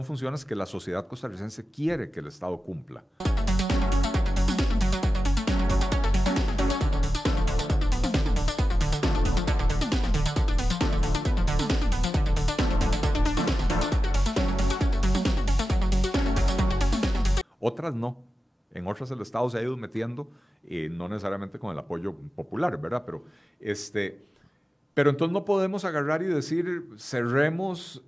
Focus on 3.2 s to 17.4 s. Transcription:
<<
  \new Staff \with { instrumentName = "Synth stab" } { \time 4/4 \key fis \minor \tempo 4 = 135 <fis a cis'>4 <fis a cis'>2.~ | <fis a cis'>4 <fis a cis'>4.~ <fis a cis'>16 <fis a cis'>16 r8 <fis a cis'>16 r16 | r4 <d f a>2.~ | <d f a>4 <d f a>2.~ |
<d f a>4 <d f a>2.~ | <d f a>4 <d f a>4.~ <d f a>16 <d f a>16 r8 <d f a>16 r16 | r4 <fis a cis'>2.~ | <fis a cis'>4 <fis a cis'>2. | }
  \new Staff \with { instrumentName = "Synth arpeggio sound" } { \clef bass \time 4/4 \key fis \minor cis'16 a16 fis16 fis16 fis16 fis16 cis'16 a16 fis16 fis16 fis16 fis16 cis'16 a16 fis16 fis16 | fis16 fis16 cis'16 a16 fis16 fis16 fis16 fis16 cis'16 a16 fis16 fis16 fis16 gis16 fis16 cis'16 | d16 d16 d16 d'16 b16 f16 d16 d16 d16 d'16 b16 f16 d16 d16 d16 d'16 | b16 f16 d16 d16 d16 d'16 b16 f16 d16 d16 d16 d'16 b16 f16 d16 d16 |
d16 d'16 b16 f16 d16 d16 d16 d'16 b16 f16 d16 d16 d16 d'16 b16 f16 | d16 d16 d16 d'16 b16 f16 d16 d16 d16 d'16 d'16 d16 d16 d16 e16 d'16 | fis16 fis'16 cis'16 a16 fis16 fis16 fis16 fis'16 cis'16 a16 fis16 fis16 fis16 fis'16 cis'16 a16 | fis16 fis16 fis16 fis'16 cis'16 a16 fis16 fis16 fis16 fis'16 cis'16 a16 fis16 fis16 fis16 fis'16 | }
  \new Staff \with { instrumentName = "Sub bass" } { \clef bass \time 4/4 \key fis \minor r16 fis,,16 fis,,16 r8 fis,,16 fis,,16 r8 fis,,16 fis,,16 r8 fis,,16 fis,,16 r16 | r16 fis,,16 fis,,16 r8 fis,,16 fis,,16 r8 fis,,16 fis,,16 r8 fis,,16 fis,,16 r16 | r16 d,,16 d,,16 r8 d,,16 d,,16 r8 d,,16 d,,16 r8 d,,16 d,,16 r16 | r16 d,,16 d,,16 r8 d,,16 d,,16 r8 d,,16 d,,16 r8 d,,16 d,,16 r16 |
r16 d,,16 d,,16 r8 d,,16 d,,16 r8 d,,16 d,,16 r8 d,,16 d,,16 r16 | r16 d,,16 d,,16 r8 d,,16 d,,16 r8 d,,16 d,,16 r8 d,,16 d,,16 r16 | r16 fis,,16 fis,,16 r8 fis,,16 fis,,16 r8 fis,,16 fis,,16 r8 fis,,16 fis,,16 r16 | r16 fis,,16 fis,,16 r8 fis,,16 fis,,16 r8 fis,,16 fis,,16 r8 fis,,16 fis,,16 r16 | }
  \new DrumStaff \with { instrumentName = "Drums" } \drummode { \time 4/4 <hh bd tamb>16 tamb16 hho16 <hh tamb>16 <hh bd sn tamb>16 tamb16 hho16 <hh tamb>16 <hh bd tamb>16 tamb16 hho16 <hho tamb toml>16 <hh bd sn tamb>16 <tamb toml>16 hho16 <hh tamb>16 | <hh bd tamb>16 tamb16 hho16 <hh tamb>16 <hh bd sn tamb>16 tamb16 <hho bd>16 <hh tamb>16 <hh bd tamb>16 tamb16 hho16 <hho tamb toml>16 <hh bd sn tamb>16 <sn tamb toml>16 hho16 <hh tamb>16 | <hh bd tamb>16 tamb16 hho16 <hh tamb>16 <hh bd sn tamb>16 tamb16 hho16 <hh tamb>16 <hh bd tamb>16 tamb16 hho16 <hho tamb toml>16 <hh bd sn tamb>16 <tamb toml>16 hho16 <hh tamb>16 | <hh bd tamb>16 tamb16 hho16 <hh tamb>16 <hh bd sn tamb>16 tamb16 <hho bd>16 <hh tamb>16 <hh bd tamb>16 tamb16 hho16 <hho tamb toml>16 <hh bd sn tamb>16 <sn tamb toml>16 hho16 <hh tamb>16 |
<hh bd tamb>16 tamb16 hho16 <hh tamb>16 <hh bd sn tamb>16 tamb16 hho16 <hh tamb>16 <hh bd tamb>16 tamb16 hho16 <hho tamb toml>16 <hh bd sn tamb>16 <tamb toml>16 hho16 <hh tamb>16 | <hh bd tamb>16 tamb16 hho16 <hh tamb>16 <hh bd sn tamb>16 tamb16 <hho bd toml>16 <hh tamb>16 <hh bd tamb>16 tamb16 hho16 <hho tamb toml>16 <hh bd sn tamb>16 <sn tamb toml>16 hho16 <hh tamb>16 | <hh bd tamb>16 tamb16 <hho cymr>16 <hh tamb>16 <hh bd sn tamb>16 tamb16 <hho cymr>16 <hh tamb>16 <hh bd tamb>16 tamb16 <hho cymr>16 <hho tamb toml>16 <hh bd sn tamb>16 <tamb toml>16 <hho cymr>16 <hh tamb>16 | <hh bd tamb>16 tamb16 <hho cymr>16 <hh tamb>16 <hh bd sn tamb>16 tamb16 <hho bd cymr>16 <hh tamb>16 <hh bd tamb>16 tamb16 <hho cymr>16 <hho tamb toml>16 <hh bd sn tamb>16 <sn tamb toml>16 <hho cymr>16 <hh tamb>16 | }
>>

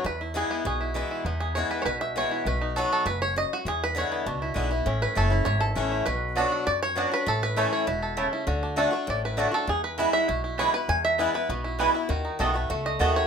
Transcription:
<<
  \new Staff \with { instrumentName = "Mandolin" } { \time 4/4 \key e \mixolydian \tempo 4 = 199 r1 | r1 | r1 | r1 |
r1 | r4 <b fis' d'' fis''>8 r4. <b fis' d'' fis''>8 r8 | r4 <a e' cis'' a''>8 r4. <a e' cis'' a''>8 r8 | r4 <a fis' d'' a''>8 r4. <a fis' d'' a''>8 r8 |
r4 <b e' b' gis''>8 r4. <b e' b' gis''>8 r8 | r4 <b e' b' gis''>8 r4. <b e' b' gis''>8 r8 | r4 <b fis' dis'' a''>8 r4. <b fis' dis'' a''>8 r8 | }
  \new Staff \with { instrumentName = "Five-string banjo" } { \time 4/4 \key e \mixolydian << { b'8 r8 gis'4 gis'4. r8 | r8 gis'8 cis''8 b'16. cis''32 b'8 e''8 cis''4 | b'8 r4 a'8 b'8 cis''8 dis''8 fis'8 | gis'8 b'8 cis''4 r2 |
r8 b'8 a'4 cis''8 a'4. | b'4 r4 d''8 cis''4 b'8 | a'8 b'4 cis''4 r4. | r2 d''8 b'4 a'8 |
gis'8 b'4 e''4 r8 cis''8 b'8 | gis''8 e''4 b'2~ b'8 | r2 r8 dis''4 cis''8 | } \\ { r8 e'4 b4 e'8 b8 e'8 | b4. r2 e'8 | r8 dis'8 a'4. r4. | r4. b8 d'8 e'8 b8 e'8 |
cis'4. e'4. cis'8 e'8 | r4 a'8 fis'4. d'4 | r4 a'4 e'8 a'8 a8 e'8 | fis'8 d'8 a'8 a4. a4 |
r4 e'4 e'8 e'4. | r4 e'4 b8 e'8 b8 e'8 | fis'8 dis'8 a'8 a8 fis'4 a4 | } >> }
  \new Staff \with { instrumentName = "Steel-string acoustic guitar" } { \time 4/4 \key e \mixolydian << { r4 <e gis b e'>4 r4 <e gis b e'>4 | r4 <e gis b e'>4 r4 <e gis b e'>4 | r4 <fis b dis' fis'>4 r2 | r4 <d gis b e'>4 r4 <d gis b e'>8 <b e'>8 |
r4 <e a cis' e'>8 <cis' e'>8 r4 <e a cis' e'>4 | r4 <fis b d' fis'>4 r4 <fis b d' fis'>8 <d' fis'>8 | r4 <e a cis' e'>4 r2 | r4 <d a d' fis'>8 <d' fis'>8 r4 <d a d' fis'>8 <d' fis'>8 |
r4 <e gis b e'>4 r4 <e gis b e'>8 <b e'>8 | r4 <e gis b e'>8 <b e'>8 r4 <e gis b e'>8 <b e'>8 | r4 <dis a b fis'>8 <b fis'>8 r4 <dis a b fis'>4 | } \\ { e,2 b,2 | e,2 b,2 | b,2 gis,4 fis,4 | e,2 b,2 |
a,2 e,2 | b,2 fis,2 | a,2 b,4 cis4 | d2 a,2 |
e,2 b,2 | e,2 b,2 | dis2 a2 | } >> }
  \new Staff \with { instrumentName = "Upright bass" } { \clef bass \time 4/4 \key e \mixolydian e,2 b,,2 | e,2 b,,2 | b,,2 fis,,2 | e,2 cis,4 b,,4 |
a,,4 fis,,4 gis,,4 a,,4 | b,,2 fis,2 | a,,2 e,,2 | d,2 a,,2 |
e,2 b,,2 | e,2 b,,2 | dis,4 b,,4 cis,4 dis,4 | }
>>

